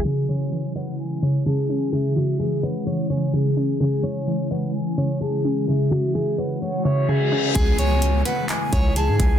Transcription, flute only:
\new Staff \with { instrumentName = "Flute" } { \time 4/4 \key cis \minor \tempo 4 = 128 gis''4. fis''8 gis''4 a''8 gis''8 | e''4. fis''4 gis''8 r4 | gis''4. fis''8 gis''4 a''8 gis''8 | e''4. fis''4 e''4. |
gis''4. fis''8 gis''4 a''8 gis''8 | }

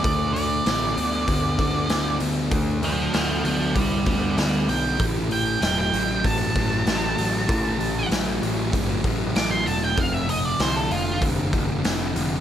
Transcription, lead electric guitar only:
\new Staff \with { instrumentName = "Lead electric guitar" } { \time 4/4 \key a \minor \tempo 4 = 96 d''8 d''2. r8 | r8 <f'' a''>8 <f'' a''>8 <f'' a''>8 <d'' g''>8 <d'' g''>8 <d'' g''>8 g''8 | r8 g''8 g''16 g''8. a''2~ | a''4 r2 d'''16 c'''16 a''16 g''16 |
f''16 e''16 dis''16 d''16 c''16 a'16 f'8 r2 | }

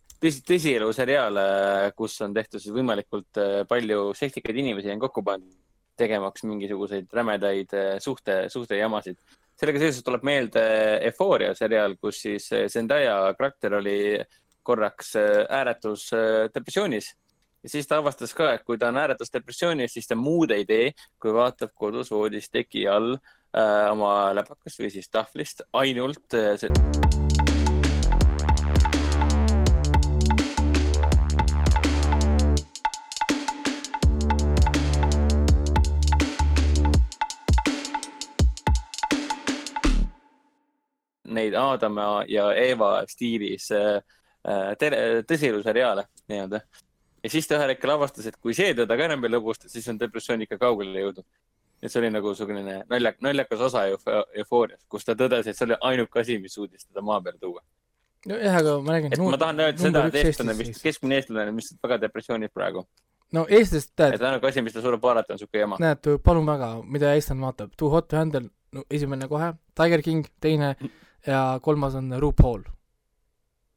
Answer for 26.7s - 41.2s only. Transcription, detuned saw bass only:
\new Staff \with { instrumentName = "Detuned saw bass" } { \clef bass \time 4/4 \key d \minor \tempo 4 = 165 d,2 d,4. f,,8 | d,2 d,2 | d,2 r8 d,4 d,8 | d,2 d,2 |
r1 | d,2 d,2 | d,2 r8 d,4 d,8 | r1 |
r1 | d,,8 r2. r8 | }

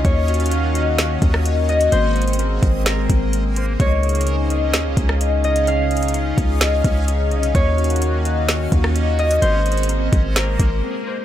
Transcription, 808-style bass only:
\new Staff \with { instrumentName = "808-style bass" } { \clef bass \time 4/4 \key des \major \tempo 4 = 128 ees,2~ ees,8 ees,4. | aes,,4. aes,,4 aes,,4. | des,2 ees,16 des,16 des,4.~ | des,4. des,4 des,4 c,8 |
ees,2~ ees,8 ees,4. | aes,,4. aes,,4 aes,,8 r4 | }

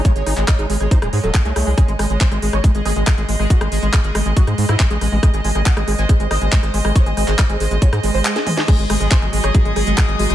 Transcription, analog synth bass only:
\new Staff \with { instrumentName = "Analog synth bass" } { \clef bass \time 4/4 \tempo 4 = 139 r16 gis,,16 gis,,16 gis,,16 r16 gis,,16 gis,,16 gis,,16 r16 dis,,16 gis,16 dis,,16 r16 bis,,16 bis,,16 bis,,16 | r16 gis,,16 gis,,16 gis,,16 r16 gis,,16 gis,,16 gis,,16 r16 gis,,16 gis,,16 gis,,16 r16 gis,,16 gis,,16 gis,,16 | r16 gis,,16 gis,,16 gis,,16 r16 gis,,16 gis,,16 gis,,16 r16 gis,16 gis,16 gis,16 r16 a,,16 a,,16 a,,16 | r16 gis,,16 gis,,16 gis,,16 r16 gis,,16 gis,,16 gis,,16 r16 gis,,16 gis,,16 gis,,16 r16 gis,,16 gis,,16 gis,,16 |
r16 gis,,16 gis,,16 gis,,16 r16 gis,,16 gis,,16 gis,,16 r16 gis,16 gis,,16 gis,,16 r4 | r16 gis,,16 gis,,16 gis,,16 r16 gis,,16 gis,,16 gis,,16 r16 gis,,16 gis,,16 gis,,16 r16 gis,,16 gis,,16 gis,,16 | }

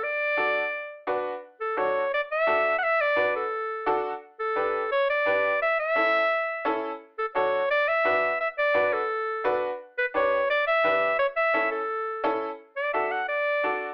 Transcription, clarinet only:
\new Staff \with { instrumentName = "Clarinet" } { \time 4/4 \key d \major \tempo 4 = 172 d''2. r4 | r8 a'8 cis''4 d''8 e''4~ e''16. fis''32 | e''8 d''4 a'2 r8 | r8 a'4. cis''8 d''4. |
e''8 e''2. r8 | r8 a'8 cis''4 d''8 e''4. | e''8 d''4 a'2 r8 | r8 b'8 cis''4 d''8 e''4. |
cis''8 e''4 a'2 r8 | r8 d''8 e''8 fis''8 d''2 | }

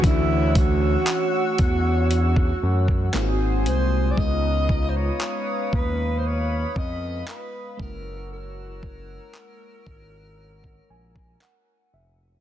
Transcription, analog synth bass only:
\new Staff \with { instrumentName = "Analog synth bass" } { \clef bass \time 4/4 \key fis \minor \tempo 4 = 58 d,4 r8 e,4 fis,8 gis,,8 bis,,8 | cis,4 r8 dis,4 eis,8 r8 fis,,8~ | fis,,4 r8 gis,,4 ais,,8 r8 eis,,8 | }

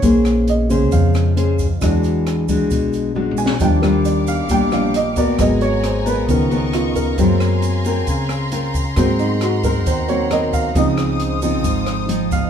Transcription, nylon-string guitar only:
\new Staff \with { instrumentName = "Nylon-string guitar" } { \time 4/4 \key aes \mixolydian \tempo 4 = 134 << { <des' aes' c''>4. <des' aes' c''>4. <des' aes' c''>8 r8 | <gis d' fis'>4. <gis d' fis'>4. <gis d' fis'>4 | <g d' f'>8 <g d' f'>4. <g d' f'>4 r8 <ces' ges' bes'>8~ | <ces' ges' bes'>4. <ces' f' bes'>4 <ces' f' bes'>4. |
<c' f' bes'>4 r8 <c' f' bes'>4. <c' f' bes'>8 r8 | <c' ges' bes'>4 r8 <c' ges' bes'>4. <c' ges' bes'>4 | <f c' ees'>4. <f c' ees'>4. <f c' ees'>4 | } \\ { bes2 f2 | e2 b,2 | ees2 bes,2 | aes2 des2 |
ges2 des2 | aes2 ees2 | des2 aes,2 | } >> }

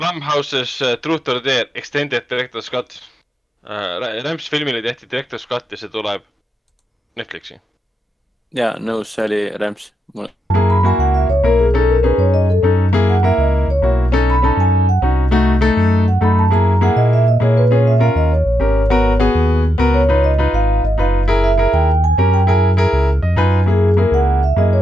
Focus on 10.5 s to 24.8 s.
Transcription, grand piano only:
\new Staff \with { instrumentName = "Grand piano" } { \time 4/4 \key fis \mixolydian \tempo 4 = 201 << { r1 | r1 | r1 | r1 |
r1 | r1 | r1 | r1 |
r1 | r1 | r2 r8 dis''8 gis''4 | r1 | } \\ { <ais e' gis'>8 r8 <ais e' fis'>4. r8 <ais e' ais'>8 r8 | <cis' dis' a'>8 r8 <cis' dis' gis'>4. r8 <cis' dis' a'>8 r8 | <ais e' gis'>8 r8 <ais e' ais'>4. r8 <ais e' fis'>8 r8 | <cis' dis' a'>8 r8 <cis' dis' a'>4. r8 <cis' dis' fis'>8 r8 |
<a ees' ges'>8 r8 <a ees' a'>4. r8 <a ees' a'>8 r8 | <ais e' gis'>8 r8 <ais e' gis'>4. r8 <ais e' gis'>8 r8 | <cis' eis' gis'>8 r8 <cis' eis' ais'>4 r4 <cis' g' ais'>8 r8 | <b fis' ais'>8 r8 <b fis' gis'>4. r8 <b fis' ais'>8 r8 |
<dis' eis' b'>8 r8 <dis' eis' b'>4. r8 <dis' eis' b'>8 r8 | <e' gis' ais'>8 r8 <e' gis' ais'>4 r4 <cis' g' ais'>8 r8 | <e' gis' ais'>8 r8 <e' gis' ais'>4 r4 <dis' eis' b'>8 r8 | <ais e' gis'>8 r8 <ais e' gis'>4. r8 <ais e' gis'>8 r8 | } >> }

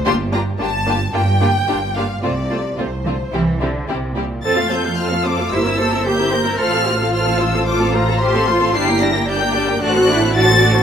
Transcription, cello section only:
\new Staff \with { instrumentName = "Cello section" } { \time 4/4 \key f \major \tempo 4 = 112 g,4 g,4 g,4 g,4 | c4 c8 d8 e8 d8 c8 bes,8 | r2 e'8 a'8 g'8 bes'8 | a'8 f'4. f'4 g'8 f'8 |
e'4 d'4 fis'8 e'8 fis'4 | }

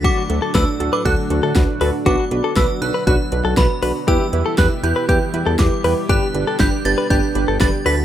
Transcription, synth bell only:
\new Staff \with { instrumentName = "Synth bell" } { \time 4/4 \key g \lydian \tempo 4 = 119 d'''4 e'''8. d'''16 fis'''4. r8 | d'''4 e'''8 fis'''8 fis'''4 b''8. r16 | e'''4 fis'''8 g'''8 g'''4 d'''8. r16 | fis'''4 g'''8 a'''8 g'''4 a'''8 b'''8 | }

